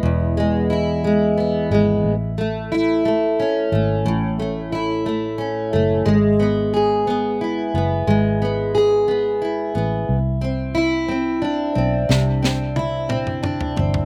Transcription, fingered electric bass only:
X:1
M:6/8
L:1/8
Q:3/8=60
K:E
V:1 name="Fingered electric bass" clef=bass
E,,,4- E,,, G,,, | A,,,4- A,,, G,,, | A,,,4- A,,, F,,, | G,,,4- G,,, F,,, |
G,,,4- G,,, A,,, | =C,,4- C,, B,,, | =C,,4- C,, =G,,, |]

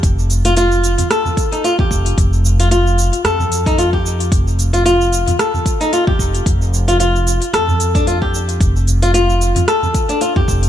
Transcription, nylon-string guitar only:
X:1
M:4/4
L:1/16
Q:"Swing 16ths" 1/4=112
K:Fmix
V:1 name="Nylon-string guitar"
G z2 F F4 A3 E F G3- | G z2 F F4 A3 E F G3- | G z2 F F4 A3 E F G3 | z3 F F4 A3 D F G3- |
G z2 F F4 A3 D F G3 |]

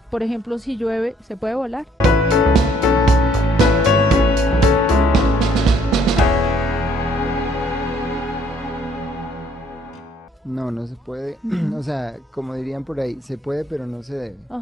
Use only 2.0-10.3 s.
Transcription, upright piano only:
X:1
M:4/4
L:1/8
Q:"Swing 16ths" 1/4=116
K:E
V:1 name="Upright piano"
[EB] [CA]2 A3 [EB] [Ec]- | [Ec]2 [CA] [G,E]3 z2 | [EGc]8- | [EGc]8 |]
V:2 name="Upright piano"
z3 [E,A,C]3 [E,A,C] z | [E,A,C]3 z [E,A,C] z3 | E,,8- | E,,8 |]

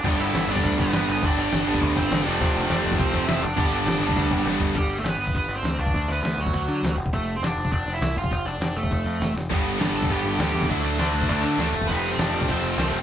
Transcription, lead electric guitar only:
X:1
M:4/4
L:1/16
Q:1/4=202
K:Gmix
V:1 name="Lead electric guitar"
[Dd]2 [Ee]4 [Dd]4 [B,B]4 [B,B]2 | [Dd]8 z2 [Cc]4 [Dd]2- | [Dd]4 [Dd]4 [Cc]4 [Ee]2 [Dd]2- | [Dd]12 z4 |
[G,G]3 [A,A] [B,B]4 [B,B]3 [Cc]3 [Dd]2- | [Dd]2 [B,B]4 [^F,^F]8 z2 | [A,A]3 [Cc] [Dd]4 [Dd]3 [Ee]3 [Ff]2- | [Ff]2 [Dd]4 [A,A]8 z2 |
z6 [Aa]2 [Gg]4 [Gg]4 | [Ee]2 [Dd]12 z2 | [B,B]3 [Cc] [Dd]4 [Cc]8 |]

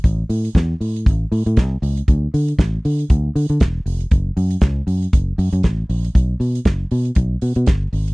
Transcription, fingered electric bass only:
X:1
M:4/4
L:1/16
Q:"Swing 16ths" 1/4=118
K:Bm
V:1 name="Fingered electric bass" clef=bass
A,,,2 A,,2 E,,2 A,,2 A,,,2 A,, A,, =C,,2 ^C,,2 | D,,2 D,2 A,,,2 D,2 D,,2 D, D, E,,,2 =F,,,2 | F,,,2 F,,2 C,,2 F,,2 F,,,2 F,, F,, A,,,2 _B,,,2 | B,,,2 B,,2 F,,,2 B,,2 B,,,2 B,, B,, G,,,2 ^G,,,2 |]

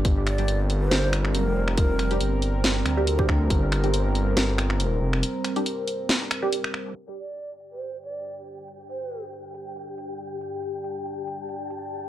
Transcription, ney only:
X:1
M:4/4
L:1/16
Q:"Swing 16ths" 1/4=139
K:Gm
V:1 name="Ney"
z2 d3 z2 c3 z2 B3 z | B3 z12 z | z16 | z16 |
z2 d3 z2 c3 d3 z3 | z2 c3 z8 z3 | z16 |]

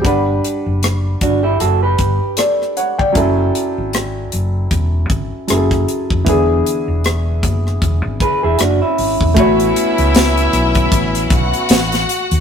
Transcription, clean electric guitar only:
X:1
M:4/4
L:1/16
Q:"Swing 16ths" 1/4=77
K:A
V:1 name="Clean electric guitar"
z6 [DF] [E=G] [FA] [GB]6 z | z16 | z8 z2 [GB] [EG] [DF] [CE]3 | z16 |]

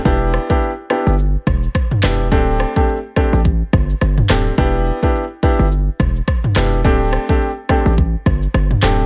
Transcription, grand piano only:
X:1
M:4/4
L:1/16
Q:"Swing 16ths" 1/4=106
K:Em
V:1 name="Grand piano"
[B,DEG]3 [B,DEG] z2 [B,DEG]2 z6 [B,DEG]2 | [A,CDG]3 [A,CDG] z2 [A,CDG]2 z6 [A,CDG]2 | [B,DEG]3 [B,DEG] z2 [B,DEG]2 z6 [B,DEG]2 | [A,CDG]3 [A,CDG] z2 [A,CDG]2 z6 [A,CDG]2 |]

